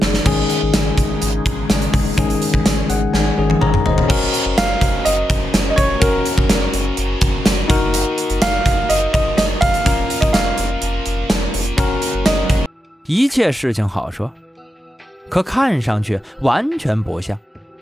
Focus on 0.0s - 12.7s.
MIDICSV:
0, 0, Header, 1, 7, 480
1, 0, Start_track
1, 0, Tempo, 480000
1, 260, Time_signature, 4, 2, 24, 8
1, 12660, End_track
2, 0, Start_track
2, 0, Title_t, "Grand piano"
2, 0, Program_c, 0, 0
2, 4577, Note_on_c, 0, 77, 106
2, 5049, Note_on_c, 0, 75, 98
2, 5073, Note_off_c, 0, 77, 0
2, 5674, Note_off_c, 0, 75, 0
2, 5702, Note_on_c, 0, 75, 77
2, 5760, Note_on_c, 0, 73, 98
2, 5771, Note_off_c, 0, 75, 0
2, 5999, Note_on_c, 0, 70, 89
2, 6018, Note_off_c, 0, 73, 0
2, 6930, Note_off_c, 0, 70, 0
2, 8420, Note_on_c, 0, 77, 120
2, 8893, Note_on_c, 0, 75, 102
2, 8914, Note_off_c, 0, 77, 0
2, 9120, Note_off_c, 0, 75, 0
2, 9135, Note_on_c, 0, 75, 108
2, 9358, Note_off_c, 0, 75, 0
2, 9373, Note_on_c, 0, 75, 106
2, 9428, Note_off_c, 0, 75, 0
2, 9608, Note_on_c, 0, 77, 126
2, 10174, Note_off_c, 0, 77, 0
2, 10207, Note_on_c, 0, 75, 93
2, 10328, Note_on_c, 0, 77, 92
2, 10337, Note_off_c, 0, 75, 0
2, 11254, Note_off_c, 0, 77, 0
2, 12260, Note_on_c, 0, 75, 96
2, 12660, Note_off_c, 0, 75, 0
2, 12660, End_track
3, 0, Start_track
3, 0, Title_t, "Tine electric piano"
3, 0, Program_c, 1, 4
3, 0, Control_c, 1, 64, 127
3, 0, Note_on_c, 1, 51, 63
3, 0, Note_on_c, 1, 56, 57
3, 0, Note_on_c, 1, 61, 60
3, 0, Note_on_c, 1, 68, 71
3, 216, Note_off_c, 1, 51, 0
3, 221, Note_off_c, 1, 56, 0
3, 225, Note_off_c, 1, 61, 0
3, 230, Note_off_c, 1, 68, 0
3, 243, Note_on_c, 1, 51, 76
3, 252, Note_on_c, 1, 56, 72
3, 260, Note_on_c, 1, 61, 66
3, 268, Note_on_c, 1, 68, 85
3, 274, Control_c, 1, 64, 0
3, 455, Control_c, 1, 64, 127
3, 2133, Note_off_c, 1, 51, 0
3, 2137, Note_off_c, 1, 56, 0
3, 2141, Note_off_c, 1, 61, 0
3, 2145, Note_off_c, 1, 68, 0
3, 2168, Note_on_c, 1, 51, 79
3, 2174, Note_on_c, 1, 56, 69
3, 2184, Note_on_c, 1, 61, 69
3, 2191, Note_on_c, 1, 68, 85
3, 2896, Note_on_c, 1, 78, 74
3, 3121, Note_off_c, 1, 78, 0
3, 3134, Note_on_c, 1, 80, 70
3, 3349, Note_off_c, 1, 51, 0
3, 3353, Note_off_c, 1, 56, 0
3, 3358, Note_off_c, 1, 61, 0
3, 3361, Note_off_c, 1, 68, 0
3, 3373, Note_on_c, 1, 51, 59
3, 3376, Note_on_c, 1, 56, 56
3, 3380, Note_on_c, 1, 61, 57
3, 3384, Note_on_c, 1, 68, 70
3, 3583, Note_off_c, 1, 80, 0
3, 3611, Note_on_c, 1, 73, 66
3, 3613, Note_on_c, 1, 82, 70
3, 3620, Note_on_c, 1, 70, 54
3, 3843, Note_off_c, 1, 73, 0
3, 3848, Note_off_c, 1, 70, 0
3, 3858, Note_on_c, 1, 75, 70
3, 3863, Note_on_c, 1, 72, 57
3, 4062, Note_off_c, 1, 82, 0
3, 4071, Note_off_c, 1, 61, 0
3, 4083, Note_on_c, 1, 61, 84
3, 4096, Note_off_c, 1, 51, 0
3, 4096, Note_on_c, 1, 66, 74
3, 4098, Note_off_c, 1, 56, 0
3, 4102, Note_off_c, 1, 68, 0
3, 4108, Note_on_c, 1, 70, 87
3, 4114, Control_c, 1, 64, 0
3, 4302, Control_c, 1, 64, 127
3, 4315, Note_off_c, 1, 75, 0
3, 4318, Note_off_c, 1, 72, 0
3, 5973, Note_off_c, 1, 61, 0
3, 5979, Note_off_c, 1, 66, 0
3, 5985, Note_off_c, 1, 70, 0
3, 6001, Note_on_c, 1, 61, 70
3, 6012, Note_on_c, 1, 66, 65
3, 6022, Note_on_c, 1, 70, 76
3, 7656, Note_off_c, 1, 61, 0
3, 7662, Note_off_c, 1, 66, 0
3, 7667, Note_off_c, 1, 70, 0
3, 7678, Note_on_c, 1, 63, 83
3, 7689, Note_on_c, 1, 66, 76
3, 7703, Note_on_c, 1, 70, 94
3, 7711, Control_c, 1, 64, 0
3, 7895, Control_c, 1, 64, 127
3, 9570, Note_off_c, 1, 63, 0
3, 9576, Note_off_c, 1, 66, 0
3, 9583, Note_off_c, 1, 70, 0
3, 9847, Note_on_c, 1, 61, 71
3, 9857, Note_on_c, 1, 65, 61
3, 9870, Note_on_c, 1, 70, 76
3, 9871, Control_c, 1, 64, 0
3, 10074, Control_c, 1, 64, 127
3, 11735, Note_off_c, 1, 61, 0
3, 11740, Note_off_c, 1, 65, 0
3, 11746, Note_off_c, 1, 70, 0
3, 11773, Note_on_c, 1, 61, 86
3, 11782, Note_on_c, 1, 66, 75
3, 11793, Control_c, 1, 64, 0
3, 11795, Note_on_c, 1, 70, 90
3, 11990, Control_c, 1, 64, 127
3, 12660, Note_off_c, 1, 61, 0
3, 12660, Note_off_c, 1, 66, 0
3, 12660, Note_off_c, 1, 70, 0
3, 12660, End_track
4, 0, Start_track
4, 0, Title_t, "Analog synth pad"
4, 0, Program_c, 2, 89
4, 0, Note_on_c, 2, 49, 81
4, 0, Note_on_c, 2, 51, 70
4, 0, Note_on_c, 2, 56, 74
4, 0, Note_on_c, 2, 63, 84
4, 219, Note_off_c, 2, 49, 0
4, 239, Note_off_c, 2, 51, 0
4, 240, Note_off_c, 2, 63, 0
4, 241, Note_off_c, 2, 56, 0
4, 269, Note_on_c, 2, 63, 72
4, 272, Note_on_c, 2, 56, 74
4, 272, Note_on_c, 2, 68, 85
4, 277, Note_on_c, 2, 49, 76
4, 4066, Note_off_c, 2, 63, 0
4, 4067, Note_off_c, 2, 68, 0
4, 4068, Note_off_c, 2, 56, 0
4, 4070, Note_off_c, 2, 49, 0
4, 11787, Note_on_c, 2, 58, 76
4, 11789, Note_on_c, 2, 49, 87
4, 11789, Note_on_c, 2, 54, 77
4, 11790, Note_on_c, 2, 66, 92
4, 12660, Note_off_c, 2, 49, 0
4, 12660, Note_off_c, 2, 54, 0
4, 12660, Note_off_c, 2, 58, 0
4, 12660, Note_off_c, 2, 66, 0
4, 12660, End_track
5, 0, Start_track
5, 0, Title_t, "Distorted electric guitar"
5, 0, Program_c, 3, 30
5, 4084, Note_on_c, 3, 42, 89
5, 4097, Note_on_c, 3, 49, 102
5, 4104, Note_on_c, 3, 54, 107
5, 4555, Note_off_c, 3, 42, 0
5, 4567, Note_on_c, 3, 42, 61
5, 4569, Note_off_c, 3, 49, 0
5, 4581, Note_on_c, 3, 49, 63
5, 4592, Note_off_c, 3, 54, 0
5, 4596, Note_on_c, 3, 54, 69
5, 5027, Note_off_c, 3, 42, 0
5, 5039, Note_on_c, 3, 42, 65
5, 5060, Note_off_c, 3, 49, 0
5, 5072, Note_on_c, 3, 49, 72
5, 5096, Note_off_c, 3, 54, 0
5, 5100, Note_on_c, 3, 54, 74
5, 6003, Note_off_c, 3, 42, 0
5, 6013, Note_off_c, 3, 49, 0
5, 6015, Note_on_c, 3, 42, 86
5, 6025, Note_on_c, 3, 49, 87
5, 6030, Note_off_c, 3, 54, 0
5, 6034, Note_on_c, 3, 54, 99
5, 6475, Note_off_c, 3, 42, 0
5, 6486, Note_off_c, 3, 49, 0
5, 6487, Note_on_c, 3, 42, 61
5, 6498, Note_on_c, 3, 49, 68
5, 6509, Note_off_c, 3, 54, 0
5, 6513, Note_on_c, 3, 54, 73
5, 6954, Note_off_c, 3, 42, 0
5, 6966, Note_on_c, 3, 42, 71
5, 6971, Note_off_c, 3, 49, 0
5, 6983, Note_on_c, 3, 49, 78
5, 6989, Note_off_c, 3, 54, 0
5, 6993, Note_on_c, 3, 54, 83
5, 7693, Note_off_c, 3, 42, 0
5, 7694, Note_on_c, 3, 63, 90
5, 7699, Note_off_c, 3, 54, 0
5, 7701, Note_off_c, 3, 49, 0
5, 7703, Note_on_c, 3, 58, 77
5, 7713, Note_on_c, 3, 51, 62
5, 8398, Note_off_c, 3, 51, 0
5, 8410, Note_on_c, 3, 51, 71
5, 8417, Note_off_c, 3, 63, 0
5, 8420, Note_off_c, 3, 58, 0
5, 8424, Note_on_c, 3, 58, 71
5, 8438, Note_on_c, 3, 63, 75
5, 8873, Note_off_c, 3, 51, 0
5, 8885, Note_on_c, 3, 51, 64
5, 8909, Note_off_c, 3, 63, 0
5, 8917, Note_off_c, 3, 58, 0
5, 8921, Note_on_c, 3, 58, 77
5, 8945, Note_on_c, 3, 63, 75
5, 9851, Note_on_c, 3, 46, 85
5, 9852, Note_off_c, 3, 51, 0
5, 9861, Note_on_c, 3, 53, 88
5, 9865, Note_off_c, 3, 58, 0
5, 9869, Note_on_c, 3, 58, 96
5, 9882, Note_off_c, 3, 63, 0
5, 10318, Note_off_c, 3, 46, 0
5, 10330, Note_on_c, 3, 46, 69
5, 10331, Note_off_c, 3, 53, 0
5, 10343, Note_on_c, 3, 53, 67
5, 10351, Note_off_c, 3, 58, 0
5, 10355, Note_on_c, 3, 58, 70
5, 10792, Note_off_c, 3, 46, 0
5, 10804, Note_on_c, 3, 46, 65
5, 10821, Note_off_c, 3, 53, 0
5, 10837, Note_on_c, 3, 53, 71
5, 10861, Note_off_c, 3, 58, 0
5, 10865, Note_on_c, 3, 58, 75
5, 11767, Note_off_c, 3, 53, 0
5, 11771, Note_on_c, 3, 54, 91
5, 11772, Note_off_c, 3, 46, 0
5, 11781, Note_off_c, 3, 58, 0
5, 11785, Note_on_c, 3, 61, 101
5, 11792, Note_on_c, 3, 66, 102
5, 12249, Note_off_c, 3, 54, 0
5, 12253, Note_off_c, 3, 61, 0
5, 12253, Note_on_c, 3, 54, 61
5, 12265, Note_on_c, 3, 61, 69
5, 12275, Note_off_c, 3, 66, 0
5, 12279, Note_on_c, 3, 66, 72
5, 12660, Note_off_c, 3, 54, 0
5, 12660, Note_off_c, 3, 61, 0
5, 12660, Note_off_c, 3, 66, 0
5, 12660, End_track
6, 0, Start_track
6, 0, Title_t, "Analog synth bass"
6, 0, Program_c, 4, 38
6, 24, Note_on_c, 4, 30, 90
6, 195, Note_off_c, 4, 30, 0
6, 261, Note_on_c, 4, 32, 107
6, 434, Note_off_c, 4, 32, 0
6, 627, Note_on_c, 4, 32, 96
6, 710, Note_off_c, 4, 32, 0
6, 743, Note_on_c, 4, 32, 107
6, 914, Note_off_c, 4, 32, 0
6, 977, Note_on_c, 4, 32, 92
6, 1151, Note_off_c, 4, 32, 0
6, 1223, Note_on_c, 4, 32, 102
6, 1395, Note_off_c, 4, 32, 0
6, 1460, Note_on_c, 4, 32, 96
6, 1633, Note_off_c, 4, 32, 0
6, 1700, Note_on_c, 4, 32, 101
6, 1872, Note_off_c, 4, 32, 0
6, 1939, Note_on_c, 4, 30, 85
6, 2112, Note_off_c, 4, 30, 0
6, 2181, Note_on_c, 4, 32, 107
6, 2353, Note_off_c, 4, 32, 0
6, 2539, Note_on_c, 4, 32, 87
6, 2626, Note_off_c, 4, 32, 0
6, 2656, Note_on_c, 4, 32, 110
6, 2830, Note_off_c, 4, 32, 0
6, 2895, Note_on_c, 4, 32, 108
6, 3069, Note_off_c, 4, 32, 0
6, 3137, Note_on_c, 4, 32, 98
6, 3311, Note_off_c, 4, 32, 0
6, 3381, Note_on_c, 4, 32, 94
6, 3553, Note_off_c, 4, 32, 0
6, 3617, Note_on_c, 4, 32, 107
6, 3791, Note_off_c, 4, 32, 0
6, 3859, Note_on_c, 4, 29, 87
6, 4032, Note_off_c, 4, 29, 0
6, 4101, Note_on_c, 4, 30, 115
6, 4273, Note_off_c, 4, 30, 0
6, 4457, Note_on_c, 4, 30, 99
6, 4544, Note_off_c, 4, 30, 0
6, 4579, Note_on_c, 4, 30, 117
6, 4752, Note_off_c, 4, 30, 0
6, 4816, Note_on_c, 4, 30, 113
6, 4990, Note_off_c, 4, 30, 0
6, 5060, Note_on_c, 4, 30, 114
6, 5233, Note_off_c, 4, 30, 0
6, 5299, Note_on_c, 4, 30, 92
6, 5472, Note_off_c, 4, 30, 0
6, 5538, Note_on_c, 4, 30, 114
6, 5712, Note_off_c, 4, 30, 0
6, 5779, Note_on_c, 4, 29, 91
6, 5952, Note_off_c, 4, 29, 0
6, 6017, Note_on_c, 4, 30, 114
6, 6191, Note_off_c, 4, 30, 0
6, 6379, Note_on_c, 4, 30, 102
6, 6465, Note_off_c, 4, 30, 0
6, 6502, Note_on_c, 4, 30, 106
6, 6674, Note_off_c, 4, 30, 0
6, 6739, Note_on_c, 4, 30, 101
6, 6912, Note_off_c, 4, 30, 0
6, 6981, Note_on_c, 4, 30, 105
6, 7153, Note_off_c, 4, 30, 0
6, 7217, Note_on_c, 4, 30, 99
6, 7391, Note_off_c, 4, 30, 0
6, 7463, Note_on_c, 4, 30, 102
6, 7634, Note_off_c, 4, 30, 0
6, 7699, Note_on_c, 4, 30, 99
6, 8045, Note_off_c, 4, 30, 0
6, 8302, Note_on_c, 4, 30, 100
6, 8388, Note_off_c, 4, 30, 0
6, 8423, Note_on_c, 4, 30, 106
6, 8594, Note_off_c, 4, 30, 0
6, 8660, Note_on_c, 4, 30, 107
6, 8832, Note_off_c, 4, 30, 0
6, 8900, Note_on_c, 4, 30, 106
6, 9073, Note_off_c, 4, 30, 0
6, 9142, Note_on_c, 4, 30, 101
6, 9314, Note_off_c, 4, 30, 0
6, 9378, Note_on_c, 4, 30, 108
6, 9552, Note_off_c, 4, 30, 0
6, 9621, Note_on_c, 4, 30, 96
6, 9793, Note_off_c, 4, 30, 0
6, 9861, Note_on_c, 4, 29, 108
6, 10033, Note_off_c, 4, 29, 0
6, 10223, Note_on_c, 4, 29, 103
6, 10308, Note_off_c, 4, 29, 0
6, 10347, Note_on_c, 4, 29, 114
6, 10517, Note_off_c, 4, 29, 0
6, 10589, Note_on_c, 4, 29, 103
6, 10758, Note_off_c, 4, 29, 0
6, 10824, Note_on_c, 4, 29, 108
6, 10995, Note_off_c, 4, 29, 0
6, 11065, Note_on_c, 4, 29, 94
6, 11236, Note_off_c, 4, 29, 0
6, 11303, Note_on_c, 4, 29, 106
6, 11475, Note_off_c, 4, 29, 0
6, 11546, Note_on_c, 4, 29, 96
6, 11717, Note_off_c, 4, 29, 0
6, 11782, Note_on_c, 4, 30, 120
6, 11954, Note_off_c, 4, 30, 0
6, 12144, Note_on_c, 4, 30, 92
6, 12228, Note_off_c, 4, 30, 0
6, 12266, Note_on_c, 4, 30, 113
6, 12436, Note_off_c, 4, 30, 0
6, 12499, Note_on_c, 4, 30, 108
6, 12660, Note_off_c, 4, 30, 0
6, 12660, End_track
7, 0, Start_track
7, 0, Title_t, "Drums"
7, 15, Note_on_c, 9, 38, 96
7, 115, Note_off_c, 9, 38, 0
7, 137, Note_on_c, 9, 38, 83
7, 237, Note_off_c, 9, 38, 0
7, 257, Note_on_c, 9, 49, 90
7, 258, Note_on_c, 9, 36, 108
7, 357, Note_off_c, 9, 49, 0
7, 358, Note_off_c, 9, 36, 0
7, 496, Note_on_c, 9, 42, 72
7, 596, Note_off_c, 9, 42, 0
7, 736, Note_on_c, 9, 38, 116
7, 736, Note_on_c, 9, 42, 97
7, 736, Note_on_c, 9, 54, 62
7, 836, Note_off_c, 9, 38, 0
7, 836, Note_off_c, 9, 42, 0
7, 836, Note_off_c, 9, 54, 0
7, 975, Note_on_c, 9, 36, 93
7, 980, Note_on_c, 9, 42, 72
7, 1075, Note_off_c, 9, 36, 0
7, 1080, Note_off_c, 9, 42, 0
7, 1216, Note_on_c, 9, 42, 79
7, 1316, Note_off_c, 9, 42, 0
7, 1456, Note_on_c, 9, 42, 68
7, 1458, Note_on_c, 9, 36, 103
7, 1556, Note_off_c, 9, 42, 0
7, 1558, Note_off_c, 9, 36, 0
7, 1696, Note_on_c, 9, 38, 118
7, 1698, Note_on_c, 9, 42, 89
7, 1698, Note_on_c, 9, 54, 63
7, 1796, Note_off_c, 9, 38, 0
7, 1798, Note_off_c, 9, 42, 0
7, 1798, Note_off_c, 9, 54, 0
7, 1817, Note_on_c, 9, 42, 52
7, 1917, Note_off_c, 9, 42, 0
7, 1935, Note_on_c, 9, 46, 62
7, 1936, Note_on_c, 9, 36, 96
7, 2035, Note_off_c, 9, 46, 0
7, 2036, Note_off_c, 9, 36, 0
7, 2176, Note_on_c, 9, 42, 97
7, 2177, Note_on_c, 9, 36, 112
7, 2276, Note_off_c, 9, 42, 0
7, 2277, Note_off_c, 9, 36, 0
7, 2301, Note_on_c, 9, 42, 49
7, 2401, Note_off_c, 9, 42, 0
7, 2418, Note_on_c, 9, 42, 72
7, 2518, Note_off_c, 9, 42, 0
7, 2537, Note_on_c, 9, 36, 92
7, 2637, Note_off_c, 9, 36, 0
7, 2656, Note_on_c, 9, 38, 126
7, 2656, Note_on_c, 9, 42, 96
7, 2656, Note_on_c, 9, 54, 64
7, 2756, Note_off_c, 9, 38, 0
7, 2756, Note_off_c, 9, 42, 0
7, 2756, Note_off_c, 9, 54, 0
7, 2896, Note_on_c, 9, 42, 76
7, 2996, Note_off_c, 9, 42, 0
7, 3137, Note_on_c, 9, 38, 58
7, 3237, Note_off_c, 9, 38, 0
7, 3498, Note_on_c, 9, 48, 69
7, 3598, Note_off_c, 9, 48, 0
7, 3615, Note_on_c, 9, 47, 87
7, 3715, Note_off_c, 9, 47, 0
7, 3738, Note_on_c, 9, 45, 83
7, 3838, Note_off_c, 9, 45, 0
7, 3856, Note_on_c, 9, 43, 94
7, 3956, Note_off_c, 9, 43, 0
7, 3979, Note_on_c, 9, 43, 93
7, 4079, Note_off_c, 9, 43, 0
7, 4098, Note_on_c, 9, 36, 121
7, 4100, Note_on_c, 9, 49, 113
7, 4198, Note_off_c, 9, 36, 0
7, 4200, Note_off_c, 9, 49, 0
7, 4338, Note_on_c, 9, 42, 81
7, 4438, Note_off_c, 9, 42, 0
7, 4577, Note_on_c, 9, 38, 125
7, 4577, Note_on_c, 9, 42, 107
7, 4577, Note_on_c, 9, 54, 66
7, 4677, Note_off_c, 9, 38, 0
7, 4677, Note_off_c, 9, 42, 0
7, 4677, Note_off_c, 9, 54, 0
7, 4814, Note_on_c, 9, 36, 94
7, 4818, Note_on_c, 9, 42, 80
7, 4914, Note_off_c, 9, 36, 0
7, 4918, Note_off_c, 9, 42, 0
7, 5056, Note_on_c, 9, 42, 89
7, 5156, Note_off_c, 9, 42, 0
7, 5297, Note_on_c, 9, 42, 69
7, 5298, Note_on_c, 9, 36, 101
7, 5397, Note_off_c, 9, 42, 0
7, 5398, Note_off_c, 9, 36, 0
7, 5538, Note_on_c, 9, 38, 127
7, 5540, Note_on_c, 9, 42, 94
7, 5541, Note_on_c, 9, 54, 64
7, 5638, Note_off_c, 9, 38, 0
7, 5640, Note_off_c, 9, 42, 0
7, 5641, Note_off_c, 9, 54, 0
7, 5777, Note_on_c, 9, 36, 99
7, 5778, Note_on_c, 9, 42, 65
7, 5877, Note_off_c, 9, 36, 0
7, 5878, Note_off_c, 9, 42, 0
7, 6016, Note_on_c, 9, 36, 122
7, 6016, Note_on_c, 9, 42, 108
7, 6116, Note_off_c, 9, 36, 0
7, 6116, Note_off_c, 9, 42, 0
7, 6255, Note_on_c, 9, 42, 81
7, 6355, Note_off_c, 9, 42, 0
7, 6376, Note_on_c, 9, 36, 102
7, 6476, Note_off_c, 9, 36, 0
7, 6494, Note_on_c, 9, 38, 127
7, 6494, Note_on_c, 9, 54, 66
7, 6495, Note_on_c, 9, 42, 111
7, 6594, Note_off_c, 9, 38, 0
7, 6594, Note_off_c, 9, 54, 0
7, 6595, Note_off_c, 9, 42, 0
7, 6735, Note_on_c, 9, 42, 83
7, 6835, Note_off_c, 9, 42, 0
7, 6972, Note_on_c, 9, 42, 88
7, 7072, Note_off_c, 9, 42, 0
7, 7212, Note_on_c, 9, 42, 74
7, 7215, Note_on_c, 9, 36, 102
7, 7312, Note_off_c, 9, 42, 0
7, 7315, Note_off_c, 9, 36, 0
7, 7455, Note_on_c, 9, 38, 124
7, 7457, Note_on_c, 9, 42, 97
7, 7457, Note_on_c, 9, 54, 65
7, 7555, Note_off_c, 9, 38, 0
7, 7557, Note_off_c, 9, 42, 0
7, 7557, Note_off_c, 9, 54, 0
7, 7697, Note_on_c, 9, 36, 111
7, 7697, Note_on_c, 9, 42, 69
7, 7797, Note_off_c, 9, 36, 0
7, 7797, Note_off_c, 9, 42, 0
7, 7938, Note_on_c, 9, 42, 105
7, 8038, Note_off_c, 9, 42, 0
7, 8178, Note_on_c, 9, 42, 82
7, 8278, Note_off_c, 9, 42, 0
7, 8297, Note_on_c, 9, 42, 51
7, 8397, Note_off_c, 9, 42, 0
7, 8417, Note_on_c, 9, 38, 126
7, 8417, Note_on_c, 9, 42, 113
7, 8417, Note_on_c, 9, 54, 64
7, 8517, Note_off_c, 9, 38, 0
7, 8517, Note_off_c, 9, 42, 0
7, 8517, Note_off_c, 9, 54, 0
7, 8657, Note_on_c, 9, 36, 91
7, 8661, Note_on_c, 9, 42, 81
7, 8757, Note_off_c, 9, 36, 0
7, 8761, Note_off_c, 9, 42, 0
7, 8897, Note_on_c, 9, 42, 86
7, 8997, Note_off_c, 9, 42, 0
7, 9139, Note_on_c, 9, 42, 68
7, 9140, Note_on_c, 9, 36, 107
7, 9239, Note_off_c, 9, 42, 0
7, 9240, Note_off_c, 9, 36, 0
7, 9378, Note_on_c, 9, 38, 121
7, 9380, Note_on_c, 9, 42, 100
7, 9380, Note_on_c, 9, 54, 65
7, 9478, Note_off_c, 9, 38, 0
7, 9480, Note_off_c, 9, 42, 0
7, 9480, Note_off_c, 9, 54, 0
7, 9620, Note_on_c, 9, 36, 102
7, 9620, Note_on_c, 9, 42, 67
7, 9720, Note_off_c, 9, 36, 0
7, 9720, Note_off_c, 9, 42, 0
7, 9740, Note_on_c, 9, 42, 46
7, 9840, Note_off_c, 9, 42, 0
7, 9860, Note_on_c, 9, 36, 121
7, 9861, Note_on_c, 9, 42, 103
7, 9960, Note_off_c, 9, 36, 0
7, 9961, Note_off_c, 9, 42, 0
7, 10101, Note_on_c, 9, 42, 84
7, 10201, Note_off_c, 9, 42, 0
7, 10222, Note_on_c, 9, 36, 100
7, 10224, Note_on_c, 9, 42, 51
7, 10322, Note_off_c, 9, 36, 0
7, 10324, Note_off_c, 9, 42, 0
7, 10339, Note_on_c, 9, 54, 67
7, 10340, Note_on_c, 9, 38, 127
7, 10340, Note_on_c, 9, 42, 104
7, 10439, Note_off_c, 9, 38, 0
7, 10439, Note_off_c, 9, 54, 0
7, 10440, Note_off_c, 9, 42, 0
7, 10577, Note_on_c, 9, 42, 84
7, 10677, Note_off_c, 9, 42, 0
7, 10817, Note_on_c, 9, 42, 90
7, 10917, Note_off_c, 9, 42, 0
7, 11056, Note_on_c, 9, 42, 70
7, 11156, Note_off_c, 9, 42, 0
7, 11297, Note_on_c, 9, 38, 125
7, 11299, Note_on_c, 9, 42, 91
7, 11299, Note_on_c, 9, 54, 69
7, 11397, Note_off_c, 9, 38, 0
7, 11399, Note_off_c, 9, 42, 0
7, 11399, Note_off_c, 9, 54, 0
7, 11539, Note_on_c, 9, 46, 66
7, 11639, Note_off_c, 9, 46, 0
7, 11657, Note_on_c, 9, 42, 46
7, 11757, Note_off_c, 9, 42, 0
7, 11779, Note_on_c, 9, 36, 119
7, 11779, Note_on_c, 9, 42, 104
7, 11879, Note_off_c, 9, 36, 0
7, 11879, Note_off_c, 9, 42, 0
7, 12018, Note_on_c, 9, 42, 80
7, 12118, Note_off_c, 9, 42, 0
7, 12256, Note_on_c, 9, 54, 62
7, 12257, Note_on_c, 9, 38, 125
7, 12257, Note_on_c, 9, 42, 107
7, 12356, Note_off_c, 9, 54, 0
7, 12357, Note_off_c, 9, 38, 0
7, 12357, Note_off_c, 9, 42, 0
7, 12496, Note_on_c, 9, 36, 95
7, 12496, Note_on_c, 9, 42, 84
7, 12596, Note_off_c, 9, 36, 0
7, 12596, Note_off_c, 9, 42, 0
7, 12660, End_track
0, 0, End_of_file